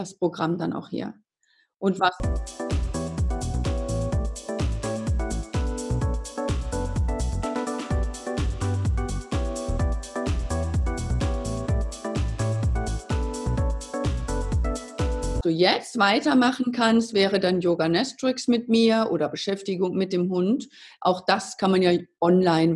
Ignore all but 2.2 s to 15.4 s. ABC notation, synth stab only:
X:1
M:4/4
L:1/16
Q:1/4=127
K:Edor
V:1 name="Synth stab"
[B,EGd] z2 [B,EGd] z2 [B,EGc] z2 [B,EGf] z2 [B,EGc]4 | [A,EGd] z2 [A,EGd] z2 [A,EGc] z2 [A,EGf] z2 [B,DAB]4 | [B,DAc] z2 [B,DAc] z2 [B,DAB] z2 [B,DAe] z2 [B,DAe] [B,DAB] [B,DAd] z | [B,FGd] z2 [B,FGd] z2 [B,FGB] z2 [B,FGf] z2 [B,EGc]4 |
[B,EGd] z2 [B,EGd] z2 [B,EGc] z2 [B,EGf] z2 [B,EGc]4 | [A,EGd] z2 [A,EGd] z2 [A,EGc] z2 [A,EGf] z2 [B,DAB]4 | [B,DAc] z2 [B,DAc] z2 [B,DAB] z2 [B,DAe] z2 [B,DAB]4 |]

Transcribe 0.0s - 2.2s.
das Programm dann auch hier. Und was